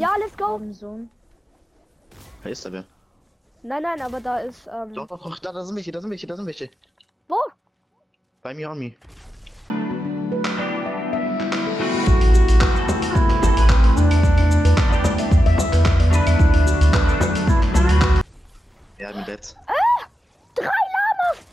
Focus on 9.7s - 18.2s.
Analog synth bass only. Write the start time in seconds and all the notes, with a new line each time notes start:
12.07 A1
12.49 A1
13.43 G1
13.57 A1
13.97 E2
14.65 E2
15.32 E2
15.46 E2
15.73 E2
16.27 E2
16.39 D2
16.81 D2
17.75 C2
17.89 D2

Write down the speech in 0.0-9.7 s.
ja, let's go. Robinson. Da ist er wer? Nein, nein, aber da ist, ähm, Doch, doch, doch, da, da sind welche, da sind welche, da sind welche. wo? Bei mir on me.